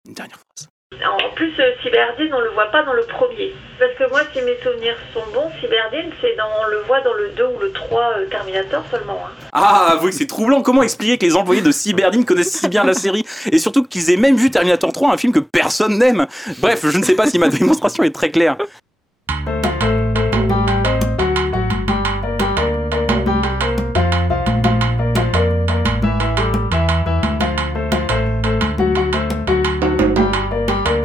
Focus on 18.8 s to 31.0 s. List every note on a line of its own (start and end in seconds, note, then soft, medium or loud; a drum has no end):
19.29 19.77 D2 medium
19.29 high conga soft
19.29 high timbale medium
19.46 19.61 A3 medium
19.46 19.61 A4 medium
19.46 19.61 C5 medium
19.46 high conga soft
19.64 19.78 F3 medium
19.64 19.78 F4 medium
19.64 19.78 F5 medium
19.64 high conga loud
19.64 high timbale medium
19.80 20.29 A1 medium
19.80 20.09 A3 medium
19.80 20.10 A4 medium
19.80 20.10 C5 medium
19.80 high conga soft
19.80 high timbale medium
19.98 high conga soft
20.15 20.43 A3 medium
20.15 20.44 A4 medium
20.15 20.44 C5 medium
20.15 high conga soft
20.15 high timbale medium
20.32 21.13 A1 medium
20.32 high conga medium
20.32 high timbale medium
20.32 low timbale medium
20.49 20.64 G3 medium
20.49 20.64 G4 medium
20.49 20.64 G5 medium
20.49 high conga medium
20.67 20.81 G3 medium
20.67 20.81 G4 medium
20.67 20.81 G5 medium
20.67 high conga soft
20.67 high timbale medium
20.84 21.13 C4 medium
20.84 21.13 C5 medium
20.84 21.13 D#5 medium
20.84 high conga soft
20.84 high timbale loud
21.01 high conga loud
21.18 21.51 D2 medium
21.18 21.47 F#3 medium
21.18 21.47 F#4 medium
21.18 21.47 F#5 medium
21.18 high conga soft
21.18 high timbale medium
21.36 high conga soft
21.36 high timbale medium
21.53 21.69 A1 medium
21.53 21.81 F#3 medium
21.53 21.81 F#4 medium
21.53 21.82 F#5 medium
21.53 high conga soft
21.70 22.51 G1 medium
21.70 high conga medium
21.70 high timbale medium
21.88 22.16 G3 medium
21.88 22.16 G4 medium
21.88 22.17 G5 medium
21.88 high conga medium
21.88 high timbale medium
22.05 high timbale medium
22.23 22.37 A#3 medium
22.23 22.37 A#4 medium
22.23 22.37 D5 medium
22.23 high conga soft
22.39 22.54 G3 medium
22.39 22.54 G4 medium
22.39 22.54 G5 medium
22.39 high conga medium
22.39 high timbale medium
22.57 23.05 D2 loud
22.57 22.85 A#3 medium
22.57 22.85 A#4 medium
22.57 22.86 D5 medium
22.57 high conga soft
22.57 high timbale medium
22.74 high conga soft
22.91 23.20 A#3 medium
22.91 23.20 A#4 medium
22.91 23.20 D5 medium
22.91 high conga soft
22.91 high timbale medium
23.08 23.89 C2 medium
23.08 high conga medium
23.08 high timbale medium
23.08 low timbale medium
23.26 23.41 G3 medium
23.26 23.41 G4 medium
23.26 23.41 G5 medium
23.26 high conga medium
23.43 23.57 G3 medium
23.43 23.58 G4 medium
23.43 23.58 G5 medium
23.43 high conga soft
23.43 high timbale medium
23.61 23.89 A#3 medium
23.61 23.89 A#4 medium
23.61 23.89 C5 medium
23.61 high conga soft
23.61 high timbale medium
23.78 high conga medium
23.95 24.27 F2 medium
23.95 24.23 F3 medium
23.95 24.24 F4 medium
23.95 24.24 F5 medium
23.95 high conga soft
23.95 high timbale medium
24.12 high conga soft
24.12 high timbale medium
24.29 24.45 C2 medium
24.29 24.58 F3 medium
24.29 24.58 F4 medium
24.29 24.58 F5 medium
24.29 high conga soft
24.46 25.27 A#1 medium
24.46 high conga medium
24.46 high timbale medium
24.64 24.92 F3 medium
24.64 24.93 F4 medium
24.64 24.93 F5 medium
24.64 high conga medium
24.64 high timbale medium
24.81 high conga soft
24.81 high timbale medium
24.98 25.13 A#3 medium
24.98 25.13 A#4 medium
24.98 25.13 D5 medium
24.98 high conga soft
25.15 25.31 F3 medium
25.15 25.31 F4 medium
25.15 25.31 F5 medium
25.15 high conga loud
25.15 high timbale medium
25.33 25.81 F2 medium
25.33 25.62 A#3 medium
25.33 25.62 A#4 medium
25.33 25.62 D5 medium
25.33 high conga soft
25.33 high timbale medium
25.51 high conga soft
25.68 25.97 A#3 medium
25.68 25.97 A#4 medium
25.68 25.97 D5 medium
25.68 high conga soft
25.68 high timbale medium
25.85 26.65 A1 medium
25.85 high conga medium
25.85 high timbale medium
26.02 26.17 E3 medium
26.02 26.17 E4 medium
26.02 26.17 E5 medium
26.02 high conga medium
26.20 26.34 E3 medium
26.20 26.34 E4 medium
26.20 26.34 E5 medium
26.20 high conga soft
26.20 high timbale medium
26.37 26.65 G3 medium
26.37 26.66 G4 medium
26.37 26.66 A4 medium
26.37 high conga soft
26.37 high timbale medium
26.54 high conga medium
26.71 27.03 E2 medium
26.71 27.00 E3 medium
26.71 27.00 E4 medium
26.71 27.00 E5 medium
26.71 high conga soft
26.71 high timbale medium
26.89 high conga soft
26.89 high timbale medium
27.05 27.22 E2 medium
27.05 27.34 E3 medium
27.05 27.34 E4 medium
27.05 27.35 E5 medium
27.05 high conga soft
27.23 28.04 D2 medium
27.23 high conga medium
27.23 high timbale medium
27.40 27.69 F3 medium
27.40 27.69 F4 medium
27.40 27.69 F5 medium
27.40 high conga medium
27.40 high timbale medium
27.58 high conga soft
27.58 high timbale medium
27.75 27.89 A3 medium
27.75 27.89 A4 medium
27.75 27.89 C5 medium
27.75 high conga soft
27.92 28.06 F3 medium
27.92 28.06 F4 medium
27.92 28.07 F5 medium
27.92 high conga medium
27.92 high timbale medium
28.09 28.57 A1 loud
28.09 28.38 A3 medium
28.09 28.38 A4 medium
28.09 28.38 C5 medium
28.09 high conga soft
28.09 high timbale medium
28.26 high conga soft
28.44 28.72 A3 medium
28.44 28.72 A4 medium
28.44 28.72 C5 medium
28.44 high conga soft
28.44 high timbale medium
28.61 29.42 D2 medium
28.61 high conga medium
28.61 high timbale medium
28.78 28.93 F#3 medium
28.78 28.93 F#4 medium
28.78 28.93 F#5 medium
28.78 high conga medium
28.95 29.10 F#3 medium
28.95 29.10 F#4 medium
28.95 29.10 F#5 medium
28.95 high conga soft
28.95 high timbale medium
29.13 29.42 A3 medium
29.13 29.42 A4 medium
29.13 29.42 C5 medium
29.13 high conga soft
29.13 high timbale medium
29.30 high conga medium
29.47 29.95 D2 medium
29.47 29.76 F#3 medium
29.47 29.76 F#4 medium
29.47 29.76 F#5 medium
29.47 high conga soft
29.47 high timbale medium
29.65 high conga soft
29.65 high timbale medium
29.82 30.10 F#3 medium
29.82 30.11 F#4 medium
29.82 30.11 F#5 medium
29.82 high conga soft
29.82 high timbale medium
29.99 30.80 G1 medium
29.99 high conga medium
29.99 high timbale medium
30.16 30.45 G3 medium
30.16 30.45 G4 medium
30.16 30.45 G5 medium
30.16 high conga medium
30.16 low timbale medium
30.33 high timbale medium
30.51 30.65 A#3 medium
30.51 30.65 A#4 medium
30.51 30.66 D5 medium
30.51 high conga soft
30.68 30.82 G3 medium
30.68 30.82 G4 medium
30.68 30.83 G5 medium
30.68 high conga medium
30.68 high timbale medium
30.85 31.05 D2 medium
30.85 31.05 A#3 medium
30.85 31.05 A#4 medium
30.85 31.05 D5 medium
30.85 high conga soft
30.85 high timbale medium